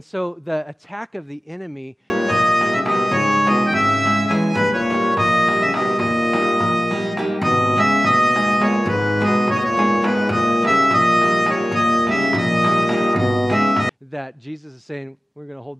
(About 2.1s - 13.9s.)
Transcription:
Already playing: french horn A#2, nylon-string guitar G3 A#3 D#4 G4, accordion C#5
2.28 upright bass A#1, french horn A#2, accordion D#5, darbuka dum
2.46 darbuka tek
2.60 nylon-string guitar G3 A#3 D#4 G4, darbuka tek
2.73 french horn C#3, accordion E5
2.85 french horn B2, nylon-string guitar G3 A#3 D#4 G4, accordion D#5, darbuka tek
2.99 darbuka tek
3.11 upright bass C#2, french horn G#2, accordion C#5, darbuka dum
3.46 french horn B2, nylon-string guitar G#3 C#4 E4 G#4, accordion D#5, darbuka tek
3.67 french horn D#3, accordion G5
3.73 upright bass G#1, french horn C#3, accordion E5, darbuka dum
3.90 darbuka tek
4.04 nylon-string guitar G#3 C#4 E4 G#4, darbuka tek
4.29 french horn E3, nylon-string guitar G#3 C#4 E4 G#4, accordion G#5, darbuka tek
4.43 darbuka tek
4.55 upright bass D#2, french horn G2, accordion B4, darbuka dum
4.72 french horn A#2, accordion C#5
4.90 nylon-string guitar G3 A#3 D#4 G4, darbuka tek
5.17 upright bass A#1, french horn A#2, accordion D#5, darbuka dum
5.33 darbuka tek
5.48 nylon-string guitar G3 A#3 D#4 G4, darbuka tek
5.61 french horn C#3, accordion E5
5.73 french horn B2, nylon-string guitar G3 A#3 D#4 G4, accordion D#5, darbuka tek
5.87 darbuka tek
5.98 upright bass D#2, french horn A#2, accordion D#5, darbuka dum
6.17 darbuka tek
6.33 nylon-string guitar G3 A#3 D#4 G4, darbuka tek
6.47 darbuka tek
6.60 upright bass A#1, darbuka dum
6.76 darbuka tek
6.91 nylon-string guitar G3 A#3 D#4 G4, darbuka tek
7.04 darbuka tek
7.17 nylon-string guitar G3 A#3 D#4 G4, darbuka tek
7.30 darbuka tek
7.41 upright bass G#1, french horn B2, accordion D#5, darbuka dum
7.76 french horn C#3, nylon-string guitar G#3 B3 D#4 G#4, accordion E5, darbuka tek
7.92 darbuka tek
8.04 upright bass D#2, french horn B2, accordion D#5, darbuka dum
8.20 darbuka tek
8.34 nylon-string guitar G#3 B3 D#4 G#4, darbuka tek
8.49 darbuka tek
8.60 french horn A#2, nylon-string guitar G#3 B3 D#4 G#4, accordion C#5, darbuka tek
8.86 upright bass G#1, french horn G#2, accordion B4, darbuka dum
9.20 french horn B2, nylon-string guitar G#3 B3 D#4 G#4, accordion D#5, darbuka tek
9.36 darbuka tek
9.47 upright bass D#2, accordion C#5, darbuka dum
9.51 french horn G#2
9.56 french horn B2, accordion D#5
9.64 french horn A#2, accordion C#5, darbuka tek
9.77 nylon-string guitar G#3 B3 D#4 G#4, darbuka tek
9.92 darbuka tek
10.02 nylon-string guitar G#3 B3 D#4 G#4, accordion B4, darbuka tek
10.07 french horn G#2
10.29 upright bass D#2, french horn A#2, accordion D#5, darbuka dum
10.62 nylon-string guitar G3 A#3 D#4 G4, darbuka tek
10.66 french horn C#3, accordion E5
10.78 darbuka tek
10.91 upright bass A#1, french horn A#2, accordion D#5, darbuka dum
11.21 nylon-string guitar G3 A#3 D#4 G4, darbuka tek
11.34 darbuka tek
11.46 nylon-string guitar G3 A#3 D#4 G4, darbuka tek
11.50 french horn A#2, accordion C#5
11.71 upright bass D#2, french horn A#2, accordion D#5, darbuka dum
12.07 french horn C#3, nylon-string guitar G3 A#3 D#4 G4, accordion E5, darbuka tek
12.20 darbuka tek
12.33 upright bass A#1, darbuka dum
12.37 french horn A#2, accordion D#5
12.49 darbuka tek
12.65 nylon-string guitar G3 A#3 D#4 G4, darbuka tek
12.77 darbuka tek
12.89 nylon-string guitar G3 A#3 D#4 G4, darbuka tek
13.02 darbuka tek
13.14 upright bass G#1, french horn B2, accordion D#5, darbuka dum
13.50 french horn C#3, nylon-string guitar G#3 B3 D#4 G#4, accordion E5, darbuka tek
13.63 darbuka tek
13.76 upright bass D#2, french horn B2, accordion D#5, darbuka dum

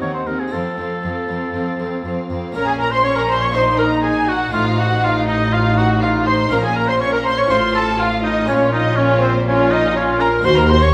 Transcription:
Already playing: harpsichord C4 D#4
0.01 cello section D#2, harpsichord D#2, viola section C4, violin section D#4 F#5, oboe C#5
0.14 oboe C5
0.27 cello section D#2, harpsichord D#2, viola section C4, violin section D#4 F#5, oboe A#4
0.40 oboe G#4
0.48 harpsichord C4, viola section C4
0.52 harpsichord F2, cello section F2, violin section C4 F5, oboe A4
0.78 cello section F2, harpsichord F2, viola section C4, violin section C4 F5
1.03 cello section F2, harpsichord F2, viola section C4, violin section C4 F5
1.28 cello section F2, harpsichord F2, viola section C4, violin section C4 F5
1.53 cello section F2, harpsichord F2, viola section C4, violin section C4 F5
1.78 cello section F2, harpsichord F2, viola section C4, violin section C4 F5
2.04 cello section F2, harpsichord F2, viola section C4, violin section C4 F5
2.30 cello section F2, harpsichord F2, violin section C4 F5, viola section C4
2.52 double bass section A#1, cello section A#2, harpsichord A#2 A#3 C#4, viola section C#4, oboe A#4, violin section A#4 A#5
2.67 oboe G#4, violin section G#4 G#5
2.79 oboe A#4, violin section A#4 A#5
2.91 oboe C5, violin section C5 C6
3.04 viola section C#4, oboe C#5, violin section C#5 C#6
3.16 oboe A#4, violin section A#4 A#5
3.30 oboe C5, violin section C5 C6
3.42 oboe C#5, violin section C#5 C#6
3.52 harpsichord A#3 D#4, viola section D#4, violin section C5 C6, oboe C5
3.78 violin section A#4 A#5, oboe A#4
4.03 oboe G#4, violin section G#4 G#5
4.28 violin section F#4 F#5, oboe F#4
4.50 double bass section A1, cello section A2, harpsichord A2 C4 D#4, viola section D#4, violin section F4 F5, oboe F4
4.78 violin section F#4 F#5, oboe F#4
5.03 viola section D#4, violin section F4 F5, oboe F4
5.27 violin section D#4 D#5, oboe D#4
5.52 viola section D#4, violin section F4 F5, oboe F4
5.77 violin section F#4 F#5, oboe F#4
6.01 viola section D#4, violin section F4 F5, oboe F4
6.27 oboe C5, violin section C5 C6
6.49 double bass section A#1, cello section A#2, harpsichord A#2 C#4 F4, viola section C#4, violin section A#4 A#5, oboe A#4
6.64 violin section G#4 G#5, oboe G#4
6.76 oboe A#4, violin section A#4 A#5
6.89 violin section C5 C6, oboe C5
7.00 viola section C#4, violin section C#5 C#6, oboe C#5
7.13 oboe A#4, violin section A#4 A#5
7.25 oboe C5, violin section C5 C6
7.37 oboe C#5, violin section C#5 C#6
7.48 double bass section A1, cello section A2, harpsichord A2 C4 F4, viola section F4, oboe C5, violin section C5 C6
7.74 violin section A4 A5, oboe A4
7.99 viola section F4, violin section F4 F5, oboe F4
8.23 oboe D#4, violin section D#4 D#5
8.45 double bass section A#1, cello section A#2, harpsichord A#2 A#3 F4, oboe C#4, violin section C#4 C#5, viola section F4
8.72 oboe D#4, violin section D#4 D#5
8.97 oboe C#4, violin section C#4 C#5, viola section F4
9.22 violin section C4 C5, oboe C4
9.46 violin section C#4 C#5, oboe C#4, viola section F4
9.71 oboe D#4, violin section D#4 D#5
9.95 oboe C#4, violin section C#4 C#5, viola section F4
10.20 oboe A#4, violin section A#4 A#5
10.40 harpsichord G#3 C4 F#4
10.45 double bass section D#2, harpsichord D#2, cello section D#2, viola section F#4, oboe C5, violin section C5 C6
10.57 oboe A#4, violin section A#4 A#5
10.69 viola section F#4, oboe C5, violin section C5 C6
10.82 oboe C#5, violin section C#5 C#6

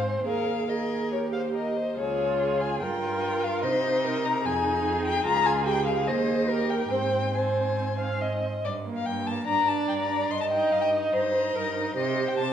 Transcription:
Already playing: cello G#2, viola C4, violin C5
0.26 cello D#2, viola G#4, violin A#4 F5
0.69 viola G#4, violin A#4 D#5
1.12 viola G4, violin C#5
1.33 violin C5 F5
1.55 violin A#4 D#5
1.76 violin C5
1.97 cello C#2, viola F4, violin G#4 C#5
2.40 violin G#4
2.61 violin G#5
2.82 cello G2, viola F4, violin A#4 G5
3.44 violin F5
3.63 cello C3, viola D#4, violin C5 D#5
4.05 violin A#4
4.25 violin A#5
4.44 cello F2, viola D#4, violin G#4 G#5
5.06 violin G5
5.26 cello C#2, viola F4, violin A#5
5.46 violin G#5
5.65 viola G4, violin G5
5.86 violin F5
6.07 cello D#2, viola G#4, violin C5 D#5
6.49 viola G4, violin A#4
6.70 violin G5
6.91 cello G#2, viola C4, violin C5 G5
7.34 viola C4, violin C5 G#5
8.00 violin F5
8.21 violin D#5
8.64 cello G2, violin D5
8.85 viola A#3
8.96 violin F5
9.06 cello G2, violin G5
9.27 viola A#3, violin A5
9.47 cello G2, viola D4, violin D5 A#5
9.68 viola D4, violin A5
9.89 cello G2, violin G5
9.99 violin A#5
10.10 viola D4
10.31 cello G2, violin D#5 C6
10.41 violin A5
10.51 viola D#4, violin G5
10.72 cello G2, violin F5
10.81 violin G5
10.93 viola D#4
11.13 cello G2, violin C5 D#5
11.34 viola D#4
11.55 cello G2, violin A#4
11.76 viola D#4
11.96 cello C3, viola G4, violin C5 D#5
12.17 viola G4
12.28 violin G5
12.39 cello C3, violin A5

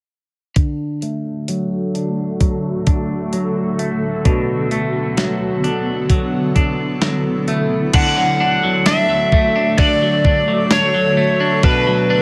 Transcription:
0.56 ambient pad D3 A3 F#4 A4, clean electric guitar D3 D4, kick, closed hi-hat
1.02 clean electric guitar A3, closed hi-hat
1.48 clean electric guitar F#3, closed hi-hat
1.94 clean electric guitar D4, closed hi-hat
2.41 clean electric guitar F#3, kick, closed hi-hat
2.87 clean electric guitar D4, kick, closed hi-hat
3.33 clean electric guitar F#3, closed hi-hat
3.79 clean electric guitar A3, closed hi-hat
4.25 clean electric guitar B2 D4, ambient pad B3, kick, closed hi-hat
4.71 clean electric guitar A3, closed hi-hat
5.17 clean electric guitar F#3, snare, closed hi-hat
5.64 clean electric guitar D4, closed hi-hat
6.10 clean electric guitar F#3, ambient pad E4, kick, closed hi-hat
6.56 clean electric guitar D4, kick, closed hi-hat
7.02 clean electric guitar F#3, snare, closed hi-hat
7.48 clean electric guitar A3, closed hi-hat
7.93 clean electric guitar D3 D4, ambient pad D3 A3 F#4 A4, electric slide guitar F#5, kick, crash, ride
8.17 clean electric guitar F#3
8.40 clean electric guitar D4
8.63 clean electric guitar F#3
8.86 clean electric guitar D4, electric slide guitar E5, snare, ride, tambourine
9.10 clean electric guitar F#3
9.32 clean electric guitar A3, kick
9.56 clean electric guitar D4
9.78 clean electric guitar D3 D4, electric slide guitar D5, kick, ride
10.02 clean electric guitar F#3
10.25 clean electric guitar D4, kick
10.48 clean electric guitar F#3
10.71 clean electric guitar D4, electric slide guitar C#5, snare, ride, tambourine
10.94 clean electric guitar F#3
11.17 clean electric guitar A3
11.40 clean electric guitar D4
11.63 clean electric guitar B2 D4, ambient pad B3, electric slide guitar B4, kick, ride
11.87 clean electric guitar F#3
12.10 clean electric guitar D4

